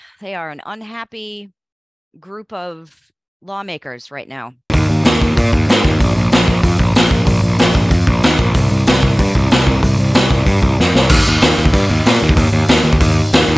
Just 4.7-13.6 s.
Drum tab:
CC |----------------|----------------|----------------|----------------|
HH |o---o---o---o---|o---o---o---o---|o---o---o---o---|o---o---o---o---|
SD |----o-------o---|----o-------o---|----o-------o---|----o-------o---|
BD |o-----o-o-o---o-|o-----o-o-o---o-|o-----o-o-o---o-|o-----o-o-o---o-|

CC |----------------|x---------------|----------------|
HH |o---o---o-------|----o---o---o---|o---o---o---o---|
SD |----o-------o-o-|----o-------o---|----o-------o---|
BD |o-----o-o-o-----|o------oo------o|o------oo-------|